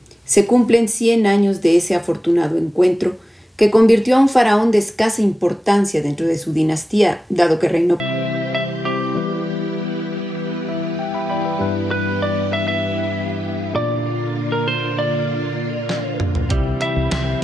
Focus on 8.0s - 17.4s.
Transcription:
Already playing: C3 E3 G3 C4 E4 G4 C5 E5
8.55 E5
8.84 G3 C4 E4 G4 C5
9.14 E3 G3 B3 E4 B4
10.68 E5
10.99 G5
11.14 E5 B5
11.29 D5 G5 B5
11.45 B4 E5
11.59 G2 G3 D4 E4 G4 B4
11.91 B4
12.22 D5
12.53 E5
12.68 E5
13.73 A#2 D3 A#3 D4 F4 D5
14.52 A#4
14.67 C5
14.99 D5
15.89 snare
16.20 mid tom
16.35 floor tom
16.49 C2 C3 E3 G3 C4 E4 G4 E5, kick, closed hi-hat
16.81 E4 E5, closed hi-hat
16.96 C2
17.11 C2 C4 E5, snare, closed hi-hat, tambourine

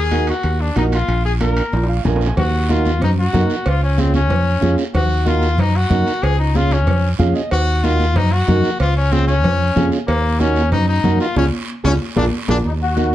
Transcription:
Already playing: D#2 G#4
0.11 D#4 F#4 A#4, high conga, high timbale, short guiro
0.27 F#4, high timbale, short guiro
0.43 D#2, high conga, high timbale, long guiro
0.61 D4
0.76 A#1 D#4 F#4 A#4, high conga, high timbale, short guiro
0.92 F4, high timbale, short guiro
1.08 A#1, high conga, high timbale, long guiro
1.25 G#4
1.40 D4 F4 A#4, high conga, high timbale, short guiro
1.57 high timbale, short guiro
1.73 A#1, high conga, high timbale, long guiro
1.83 high timbale
1.89 F5
2.05 A#1 D4 F4 A#4 G#5, high conga, low conga, low timbale, short guiro
2.16 low timbale
2.21 short guiro
2.26 low timbale
2.37 D#2 F#4, cowbell, low conga, long guiro
2.69 D#4 F4 F#4 A#4, high conga, short guiro
2.85 high conga, short guiro
3.02 F#2 D#4, cowbell, low conga, long guiro
3.19 F#4
3.33 F#2 D#4 F#4 A#4, high conga, low conga, low timbale, short guiro
3.50 short guiro
3.66 C#2 F4, cowbell, long guiro
3.83 C#4
3.97 C4 C#4 F4 G#4, high conga, short guiro
4.14 C#4, high conga, short guiro
4.30 F2, cowbell, low conga, long guiro
4.61 F2 C#4 F4 G#4, high conga, short guiro
4.78 short guiro
4.94 D#2 F#4, cowbell, low conga, long guiro
5.25 D#4 F4 F#4 A#4, high conga, short guiro
5.42 short guiro
5.58 F#2 D#4, cowbell, low conga, long guiro
5.76 F#4
5.90 F#2 D#4 F#4 A#4, high conga, low conga, short guiro
6.07 short guiro
6.23 C#2 G#4, cowbell, long guiro
6.39 D#4
6.55 C#4 F4 G#4, high conga, short guiro
6.71 C#4, high conga, short guiro
6.87 F2, cowbell, low conga, long guiro
7.19 F2 C#4 F4 G#4 F5, high conga, low conga, short guiro
7.35 D#5, short guiro
7.51 D#2 F#4, cowbell, long guiro
7.84 D#4 F4 F#4 A#4, high conga, short guiro
8.00 high conga, short guiro
8.16 F#2 D#4, cowbell, low conga, long guiro
8.32 F#4
8.48 F#2 D#4 F#4 A#4, high conga, low conga, short guiro
8.64 short guiro
8.80 C#2 F4, cowbell, long guiro
8.97 C#4
9.11 C4 C#4 F4 G#4, high conga, short guiro
9.27 C#4, high conga, short guiro
9.44 F2, cowbell, low conga, long guiro
9.76 F2 C#4 F4 G#4, high conga, low conga, short guiro
9.92 short guiro
10.07 D#2 A#3, cowbell, long guiro
10.40 C#4 D#4 F#4 A#4, high conga, short guiro
10.56 short guiro
10.72 F#2 D#4, cowbell, low conga, long guiro
10.88 D#4
11.04 F#2 D#4 F#4 A#4, high conga, low conga, short guiro
11.20 F4, short guiro
11.36 C#2 C#4 F4 G#4, high conga, high timbale, long guiro
11.84 C#2 C#4 F4 G#4, high conga, high timbale, long guiro
12.16 A#1 D4 F4 G#4 A#4, high conga, high timbale, long guiro
12.48 A#1 D4 F4 G#4 A#4, high conga, high timbale, long guiro
12.65 D#2 D#4, high conga, long guiro
12.82 F#4
12.96 D#4 F#4 A#4, high conga, short guiro

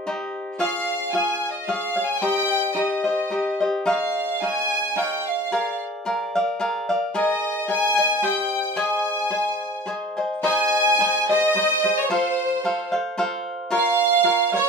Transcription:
0.07 D#4 G4 C5 D#5
0.59 F4 G#4 C#5 F5
1.12 F4 G#4 C#5 F5 G#5
1.51 D#5
1.65 F4 G#4 C#5 F5
1.96 G#4 C#5 F5
2.06 G#5
2.19 D#4 G4 C5 D#5 G5
2.74 D#4 G4 C5 D#5
3.04 G4 C5 D#5
3.30 D#4 G4 C5 D#5
3.60 G4 C5 D#5
3.86 D#4 G#4 C#5 F5
4.42 D#4 G#4 C#5 F5 G#5
4.96 D#4 G#4 C#5 F5 G5
5.27 F5
5.52 G#4 A#4 D5 F5
6.05 G#4 A#4 D5 F5
6.35 A#4 D5 F5
6.60 G#4 A#4 D5 F5
6.89 A#4 D5 F5
7.14 G#4 A#4 D#5 G#5
7.68 G#4 A#4 D#5 G#5
7.98 A#4 D#5 G#5
8.22 G4 C5 D#5 G5
8.27 G5
8.76 G#4 C5 D#5 G#5
8.81 G#5
9.31 G#4 C5 D#5 G#5
9.86 G#4 C5 D#5 G#5
10.17 C5 D#5 G#5
10.43 D#4 G#4 C5 D#5 G#5
10.99 D#4 G#4 C5 D#5
11.29 G#4 C5 D#5
11.54 D#4 G#4 C5 D#5
11.84 G#4 C5 D#5
11.99 C#5
12.10 F4 A4 C5 F5
12.64 F4 A4 C5 F5
12.92 A4 C5 F5
13.17 F4 A4 C5 F5
13.70 F4 A#4 C#5 F5
13.75 F5
14.24 F4 A#4 C#5 F5
14.52 A#4 C#5 F5

